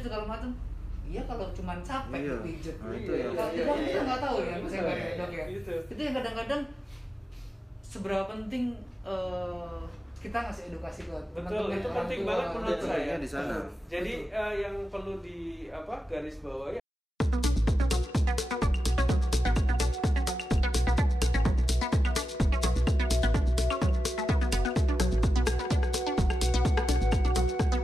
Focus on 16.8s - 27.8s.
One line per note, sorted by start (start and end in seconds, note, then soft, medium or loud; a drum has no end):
17.20 27.83 F#4 medium
17.20 kick loud
17.20 percussion blips medium
17.20 shekere soft
17.27 27.83 B4 medium
17.33 17.37 B3 medium
17.33 shekere soft
17.44 17.54 B1 medium
17.44 17.49 D4 medium
17.44 open hi-hat medium
17.44 percussion blips soft
17.44 shekere medium
17.56 17.75 A1 medium
17.56 shekere soft
17.62 21.43 F#5 medium
17.67 kick loud
17.67 percussion blips medium
17.67 shekere medium
17.80 17.89 B1 loud
17.80 17.85 C#4 medium
17.80 shekere soft
17.91 18.01 B1 medium
17.91 17.96 F#3 medium
17.91 open hi-hat medium
17.91 percussion blips medium
17.91 claves medium
17.91 shekere medium
18.03 shekere soft
18.15 kick loud
18.15 percussion blips soft
18.15 shekere medium
18.27 18.30 B3 loud
18.27 shekere soft
18.38 open hi-hat medium
18.38 percussion blips medium
18.38 shekere medium
18.50 18.56 B3 medium
18.50 shekere soft
18.62 18.72 F#1 medium
18.62 18.67 D4 medium
18.62 kick loud
18.62 percussion blips medium
18.62 shekere medium
18.74 claves medium
18.74 shekere soft
18.85 18.96 B1 medium
18.85 open hi-hat medium
18.85 percussion blips soft
18.85 shekere medium
18.98 19.07 B1 medium
18.98 19.03 C#4 medium
18.98 shekere soft
19.09 19.15 F#3 medium
19.09 kick loud
19.09 percussion blips medium
19.09 shekere medium
19.22 shekere soft
19.33 19.43 B1 loud
19.33 open hi-hat medium
19.33 percussion blips medium
19.33 shekere medium
19.45 19.64 A1 medium
19.45 19.48 B3 loud
19.45 shekere soft
19.56 kick loud
19.56 percussion blips soft
19.56 claves medium
19.56 shekere medium
19.68 19.78 B1 loud
19.68 19.74 B3 medium
19.68 shekere soft
19.80 19.90 B1 medium
19.80 19.85 D4 medium
19.80 open hi-hat medium
19.80 percussion blips medium
19.80 shekere medium
19.93 shekere soft
20.04 kick loud
20.04 percussion blips medium
20.04 shekere soft
20.16 20.21 C#4 medium
20.16 shekere soft
20.27 20.33 F#3 medium
20.27 open hi-hat loud
20.27 percussion blips soft
20.27 shekere loud
20.40 claves medium
20.40 shekere soft
20.51 20.61 F#1 loud
20.51 kick loud
20.51 percussion blips medium
20.51 shekere medium
20.63 20.66 B3 loud
20.63 shekere soft
20.74 20.85 B1 loud
20.74 open hi-hat medium
20.74 percussion blips medium
20.74 shekere medium
20.87 20.96 B1 medium
20.87 20.92 B3 medium
20.87 shekere soft
20.97 21.04 D4 medium
20.97 kick loud
20.97 percussion blips soft
20.97 shekere medium
21.10 shekere soft
21.22 21.32 B1 medium
21.22 open hi-hat medium
21.22 percussion blips medium
21.22 claves medium
21.22 shekere medium
21.34 21.53 A1 medium
21.34 21.39 C#4 medium
21.34 shekere soft
21.40 25.20 E5 medium
21.45 21.51 F#3 medium
21.45 kick loud
21.45 percussion blips medium
21.45 shekere soft
21.58 21.67 B1 loud
21.58 shekere soft
21.69 21.79 B1 medium
21.69 open hi-hat loud
21.69 percussion blips soft
21.69 shekere medium
21.81 21.84 B3 loud
21.81 shekere soft
21.93 kick loud
21.93 percussion blips medium
21.93 shekere medium
22.05 22.10 B3 medium
22.05 claves medium
22.05 shekere soft
22.16 22.22 D4 medium
22.16 open hi-hat loud
22.16 percussion blips medium
22.16 shekere loud
22.29 shekere soft
22.40 22.50 F#1 medium
22.40 kick loud
22.40 percussion blips soft
22.40 shekere medium
22.52 22.57 C#4 medium
22.52 shekere soft
22.62 22.74 B1 medium
22.62 22.69 F#3 medium
22.62 open hi-hat medium
22.62 percussion blips medium
22.62 shekere medium
22.76 22.85 B1 medium
22.76 shekere soft
22.87 kick loud
22.87 percussion blips medium
22.87 claves medium
22.87 shekere medium
23.00 23.02 B3 loud
23.00 shekere soft
23.11 23.21 B1 loud
23.11 open hi-hat loud
23.11 percussion blips soft
23.11 shekere medium
23.22 23.42 A1 medium
23.22 23.28 B3 medium
23.22 shekere soft
23.34 23.40 D4 medium
23.34 kick loud
23.34 percussion blips medium
23.34 shekere medium
23.46 23.56 B1 medium
23.46 shekere soft
23.58 23.68 B1 medium
23.58 open hi-hat loud
23.58 percussion blips medium
23.58 shekere medium
23.70 23.75 C#4 medium
23.70 claves medium
23.70 shekere soft
23.82 23.87 F#3 medium
23.82 kick loud
23.82 percussion blips soft
23.82 shekere medium
23.93 shekere soft
24.05 open hi-hat medium
24.05 percussion blips medium
24.05 shekere loud
24.18 24.23 A3 medium
24.18 shekere soft
24.28 24.37 B3 loud
24.28 kick loud
24.28 percussion blips medium
24.28 shekere soft
24.41 24.49 B3 medium
24.41 shekere soft
24.52 24.62 F#1 medium
24.52 24.58 B3 loud
24.52 open hi-hat loud
24.52 percussion blips soft
24.52 claves medium
24.52 shekere medium
24.65 24.68 B3 medium
24.65 shekere soft
24.76 kick loud
24.76 percussion blips medium
24.76 shekere soft
24.88 24.93 D4 medium
24.88 shekere soft
25.00 25.10 B1 loud
25.00 25.05 F#3 medium
25.00 cross-stick soft
25.00 open hi-hat medium
25.00 percussion blips soft
25.00 shekere medium
25.11 25.31 A1 medium
25.11 shekere soft
25.18 27.83 F#5 medium
25.23 kick loud
25.23 percussion blips medium
25.23 shekere medium
25.36 25.45 B1 loud
25.36 25.39 B3 loud
25.36 shekere soft
25.47 25.57 B1 medium
25.47 cross-stick medium
25.47 open hi-hat medium
25.47 percussion blips medium
25.47 claves medium
25.47 shekere medium
25.59 25.64 B3 medium
25.59 shekere soft
25.70 25.76 D4 medium
25.70 kick loud
25.70 percussion blips soft
25.70 shekere medium
25.83 cross-stick soft
25.83 shekere soft
25.94 open hi-hat medium
25.94 percussion blips medium
25.94 shekere loud
26.07 26.11 D4 medium
26.07 shekere soft
26.18 26.28 F#1 medium
26.18 26.23 F#3 medium
26.18 kick loud
26.18 percussion blips medium
26.18 shekere medium
26.30 cross-stick soft
26.30 claves medium
26.30 shekere soft
26.41 26.51 B1 medium
26.41 open hi-hat medium
26.41 percussion blips soft
26.41 shekere medium
26.54 26.63 B1 medium
26.54 26.57 B3 loud
26.54 shekere soft
26.65 kick loud
26.65 percussion blips medium
26.65 shekere medium
26.77 26.82 B3 medium
26.77 cross-stick medium
26.77 shekere soft
26.89 26.99 B1 medium
26.89 26.94 D4 medium
26.89 open hi-hat medium
26.89 percussion blips medium
26.89 shekere medium
27.01 27.20 A1 medium
27.01 shekere soft
27.12 kick loud
27.12 cross-stick soft
27.12 percussion blips soft
27.12 claves medium
27.12 shekere soft
27.24 27.34 B1 loud
27.24 27.30 D4 medium
27.24 shekere soft
27.35 27.46 B1 loud
27.35 27.41 F#3 medium
27.35 open hi-hat medium
27.35 percussion blips medium
27.35 shekere medium
27.48 shekere soft
27.59 kick loud
27.59 cross-stick soft
27.59 percussion blips medium
27.59 shekere soft
27.72 27.75 B3 loud
27.72 shekere soft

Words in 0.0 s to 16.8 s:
segala macam. Iya kalau cuman capek Iya. dipijat Nah, itu ya. kalau iya, kita iya, iya. nggak tahu ya Iya, iya, ya. Ya itu yang kadang-kadang seberapa penting eh, kita ngasih edukasi ke Betul, itu penting tua. banget menurut saya. di sana. Jadi eh, yang perlu di apa garis bawahi